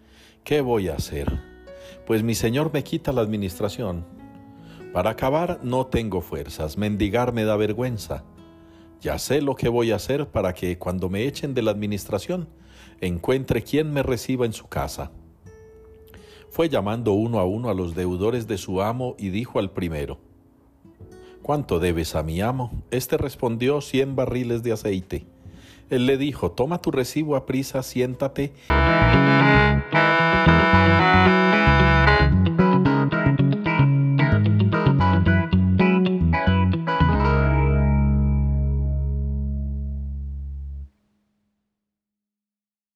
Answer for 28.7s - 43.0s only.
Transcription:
Already playing: fingered electric bass C#2, clean electric guitar C#3, baritone saxophone E3
28.87 clean electric guitar E3 G#3 D#4 E4, muted clean electric guitar stroke
29.01 fingered electric bass A#1, clean electric guitar D#4 E4 A#4
29.13 fingered electric bass C#3, clean electric guitar F#3
29.27 clean electric guitar G#3
29.40 clean electric guitar E3 G#3 D#4 E4 A#4, baritone saxophone G#3
29.53 fingered electric bass C#2, clean electric guitar C#3 E4 A#4
29.92 clean electric guitar D#3 G#3 D#4 E4 A#4, baritone saxophone E3
30.19 clean electric guitar E3
30.33 clean electric guitar F#3, muted fingered electric bass stroke
30.46 fingered electric bass E2, clean electric guitar E3 G#3 D#4 E4 A#4, baritone saxophone E3
30.60 clean electric guitar F#3
30.73 fingered electric bass F#2, clean electric guitar C#4 E4 B4
30.86 clean electric guitar E3
30.99 clean electric guitar E3 C#4 E4 B4, baritone saxophone F#3
31.13 fingered electric bass F#2, clean electric guitar E4 B4
31.25 baritone saxophone E3, clean electric guitar F#3, fingered electric bass F#3
31.52 clean electric guitar G#3 C#4 E4 B4
31.67 fingered electric bass C#2
31.80 clean electric guitar F#3
32.06 baritone saxophone G#3, clean electric guitar C#4 E4 B4
32.19 fingered electric bass C#2, clean electric guitar E3
32.32 fingered electric bass F#2
32.46 clean electric guitar E3
32.59 fingered electric bass F#3, clean electric guitar C#4 E4 B4
32.73 clean electric guitar C#3
32.85 fingered electric bass C#3, clean electric guitar C#3 G#3 D#4 E4 A#4
33.12 clean electric guitar E3 G#3 D#4 E4 A#4, muted fingered electric bass stroke
33.26 fingered electric bass C#3
33.39 fingered electric bass C#3, clean electric guitar F#3
33.53 clean electric guitar G#3
33.65 clean electric guitar E3 G#3 D#4 E4 A#4, muted fingered electric bass stroke
33.79 fingered electric bass C#3, clean electric guitar C#3
34.19 clean electric guitar D#3 G#3 D#4 E4 A#4
34.32 fingered electric bass G#2
34.46 clean electric guitar E3
34.60 clean electric guitar F#3
34.71 clean electric guitar E3 G#3 D#4 E4 A#4, muted fingered electric bass stroke
34.86 fingered electric bass C#3, clean electric guitar F#3
34.98 fingered electric bass F#2, clean electric guitar C#4 E4 B4
35.13 clean electric guitar E3
35.26 fingered electric bass F#2, clean electric guitar E3 E4 B4, muted clean electric guitar stroke
35.52 fingered electric bass F#2, clean electric guitar F#3
35.79 fingered electric bass F#3, clean electric guitar G#3 C#4 E4 B4
36.06 clean electric guitar F#3
36.21 fingered electric bass E2
36.33 clean electric guitar C#4 E4 B4
36.46 fingered electric bass F#2, clean electric guitar E4 B4
36.73 clean electric guitar E3
36.87 clean electric guitar C#4 E4 B4
37.00 fingered electric bass E2, clean electric guitar C#3 E4 B4
37.09 clean electric guitar G#3
37.13 fingered electric bass C#2, clean electric guitar C#3 D#4
37.20 clean electric guitar E4
37.25 clean electric guitar A#4

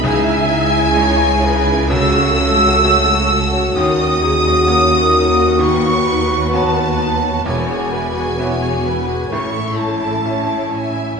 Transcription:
Already playing: french horn section G#3
0.02 double bass section C#2, grand piano C#2 C#3, cello section C#3, violin section D#4 G#4 G#5, french horn section E4, viola section E5, flute section G#5
0.27 violin section D#4 E4
0.49 violin section D#4 G#4
0.72 violin section D#4 E4
0.95 grand piano G#3 E4 D#5, violin section D#4 G#4, viola section C#5
1.18 violin section D#4 E4
1.42 violin section D#4 G#4, viola section B4
1.66 violin section D#4 E4
1.89 grand piano C#2 C#3, french horn section A3 F#4, violin section C#4 A4 E6, viola section A4, flute section E6
2.14 violin section F#4 C#5
2.37 violin section C#4 A4
2.60 violin section F#4 C#5
2.82 grand piano A3 F#4 C#5, violin section C#4 A4
3.07 violin section F#4 C#5
3.29 violin section C#4 A4
3.52 violin section F#4 C#5
3.75 double bass section D#2, cello section D#2, grand piano D#2 D#3, french horn section C#4, violin section D#4 C#5 D#6, viola section A#4, flute section D#6
3.99 violin section F#4 D#5
4.22 violin section D#4 C#5, viola section G#4
4.45 violin section F#4 D#5
4.67 grand piano A#3 F#4 C#5, violin section D#4 C#5, viola section A#4
4.91 violin section F#4 D#5
5.14 violin section D#4 C#5
5.37 violin section F#4 D#5
5.59 grand piano D#2 D#3, french horn section B3, violin section D#4 B4 C#6, viola section B4, flute section C#6
5.83 violin section F#4 C#5
6.06 violin section D#4 B4
6.30 violin section F#4 C#5
6.52 grand piano B3 F#4 C#5, violin section D#4 B4 A5, flute section A5
6.75 violin section F#4 C#5
6.98 violin section D#4 B4
7.21 violin section F#4 C#5
7.45 grand piano E1 E2, double bass section E1, cello section E2, violin section E4 B4 G#5, french horn section F#4, viola section C#5, flute section G#5
7.69 violin section F#4 G#4
7.93 violin section E4 B4, viola section B4
8.15 violin section F#4 G#4
8.38 grand piano B3 F#4 E5, violin section E4 B4, viola section C#5
8.61 violin section F#4 G#4
8.85 violin section E4 B4, viola section B4
9.07 violin section F#4 G#4
9.30 double bass section A1, grand piano A1 A2, cello section A2, violin section C#4 C#5 C#6, french horn section C#4 E4, viola section A4, flute section C#6
9.53 violin section E4 E5
9.76 violin section C#4 C#5 A5, flute section A5
9.99 violin section E4 E5
10.22 violin section C#4 C#5, grand piano C#4 E4 E5, viola section C#5
10.46 violin section E4 E5
10.70 violin section C#4 C#5 G#5, viola section E5, flute section G#5
10.94 violin section E4 E5

